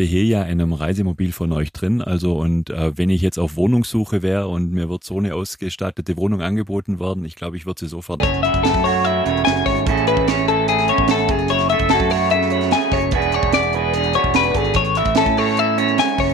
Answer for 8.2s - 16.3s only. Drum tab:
HH |xxxxxxo-x-xxxxox|xxx-xxx-xxx-xxxx|xxxxxxo-x-xxxxox|xxx-xxx-xxx-xxxx|
SD |----oo------o---|----o----o--o---|-o--o----o-oo---|----o-------o---|
BD |o--o-o--------o-|o--o-------o--o-|---o-o--------o-|o--o-------o--o-|

HH |xxxxxxo-x-xxxxox|
SD |----o-------o---|
BD |o--o-o--------o-|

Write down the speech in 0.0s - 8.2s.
hier ja in einem Reisemobil von euch drin. Also und äh, wenn ich jetzt auf Wohnungssuche wäre und mir wird so eine ausgestattete Wohnung angeboten worden, ich glaube, ich würde sie sofort